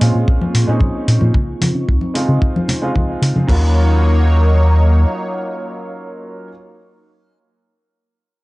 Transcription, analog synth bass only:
0.01 A#2
0.15 A#2
0.28 A#1
0.54 A#2
0.68 A#2
0.81 A#1
1.08 A#2
1.22 A#2
1.61 C#3
1.75 C#3
1.89 C#2
2.15 C#3
2.28 C#3
2.68 C#3
2.82 C#3
2.95 C#2
3.22 C#3
3.36 C#3
3.49 D#2

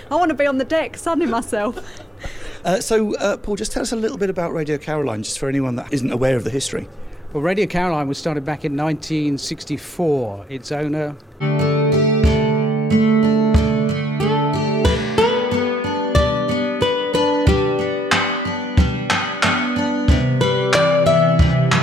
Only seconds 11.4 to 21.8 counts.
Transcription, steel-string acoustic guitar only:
Already playing: D3 A3 D4
11.59 A3
11.92 G4
12.25 D3
12.90 A3
13.23 D4
13.56 D3
13.89 A3
14.21 A3
14.53 G4
14.86 G3
15.19 B3
15.51 B3
15.84 D4
16.16 G3
16.49 B3
16.81 B3
17.14 D4
17.47 G3
17.79 B3
18.12 B3
18.45 D4
18.78 G3
19.11 B3
19.44 B3
19.76 D4
20.09 C3
20.41 G3
20.74 E3
21.06 B3
21.39 C3
21.72 G3

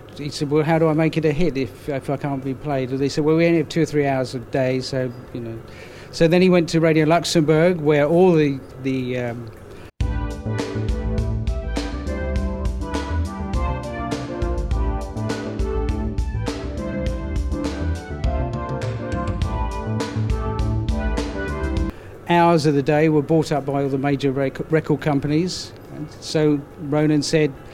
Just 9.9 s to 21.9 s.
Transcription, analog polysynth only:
10.00 A3 D4 G4 B4
10.45 A3 D4 G4 B4
10.88 A3 D4 G4 B4
11.48 G4 E5
11.63 B4 G5
11.92 D5
12.06 G3 D4 E4 C5
12.80 G3 D4 E4 B4
13.23 G3 D4 E4 G4
13.53 A#3 D4 F4 C5
13.82 A#3 D4 F4 D5
14.27 A#3 D4 F4 C5
14.70 A3 D4 G4 B4
15.15 A3 D4 G4 B4
15.59 A3 D4 G4 A4
16.18 A5
16.34 B4 G5
16.48 G4 E5
16.63 D5
16.77 G3 D4 E4 C5
17.51 G3 D4 E4 C5
17.65 B4 G5
17.94 A4 F#5
18.10 G4 E5
18.23 A#3 D4 F4 C5
18.53 A#3 D4 F4 C5
18.98 A#3 D4 F4 C5
19.41 A3 D4 G4 B4
20.29 A3 D4 G4 A4
20.88 A3 D4 G4 B4
21.33 A3 D4 G4 B4
21.47 G3 D4 E4 C5

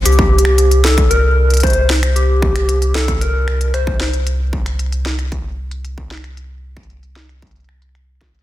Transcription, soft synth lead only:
0.06 G4
0.84 A4
1.11 A#4
1.63 C5
2.16 G4
2.95 A4
3.21 A#4
3.74 C5

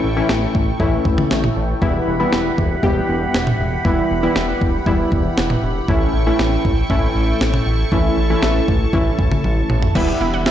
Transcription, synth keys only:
0.17 E3 A3 C#4 E4
0.80 E3 A3 C#4 E4
1.82 E3 G3 B3 E4
2.20 E3 G3 B3 E4
2.83 E3 G3 B3 G4
3.85 E3 G3 B3 E4
4.23 E3 G3 B3 E4
4.87 E3 G3 B3 E4
5.89 E3 A3 C#4 E4
6.27 E3 A3 C#4 E4
6.90 E3 A3 C#4 E4
7.92 E3 A3 C#4 E4
8.30 E3 A3 C#4 E4
8.94 E3 A3 C#4 E4
9.95 E3 G3 B3 E4

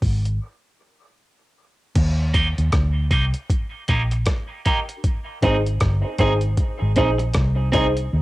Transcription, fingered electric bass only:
0.03 G#1
1.96 D#2
2.58 D#2
2.74 D2
3.11 C2
3.89 A#1
5.43 G#1
5.82 G1
6.20 G#1
6.82 G#1
6.97 A#1
7.35 C2
8.13 D#2

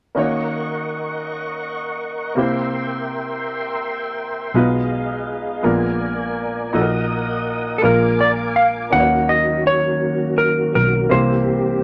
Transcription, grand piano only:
0.15 D#3 A#3 C#4 D#4 F#4
0.19 C#5
2.35 C3 A#3 C4 E4 G4 C5
4.55 B2 G#3 B3 D#4 F4 B4
5.63 A#2 G#3 B3 D4 F4 A#4
6.73 A#2 D#4 F#4 A4
6.82 A#4
7.82 A#2 G#3 A#3 D4 F4 A#4
8.90 D#3 A#3 C#4 D#4 F#4 B4
9.00 C#5
11.09 C3 E3 A#3 C4 G4 C5

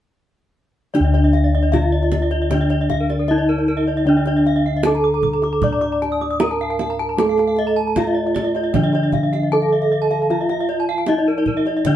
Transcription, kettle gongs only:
0.95 D4
1.00 D2
1.72 D#4
3.28 D#4
4.06 D4
4.85 D#4
5.62 A2
6.41 D#4
7.18 A4
7.97 D#4
8.74 F3
9.52 D#4
10.30 F4
11.09 D#4
11.86 D3

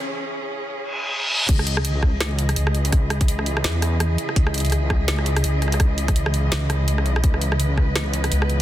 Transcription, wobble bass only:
1.49 C#2
2.57 C#2
3.64 E2
4.36 C#2
5.44 C#2
6.52 C#2
7.02 C2
7.24 C#2
8.32 C#2

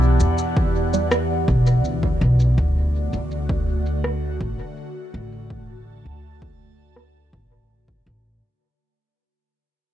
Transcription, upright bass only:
Already playing: B1
0.20 E2
1.48 B1
1.84 D2
2.21 B1
2.58 D2
3.13 D2
4.41 A1
5.14 A1
6.05 D2
7.33 A1
8.06 A1

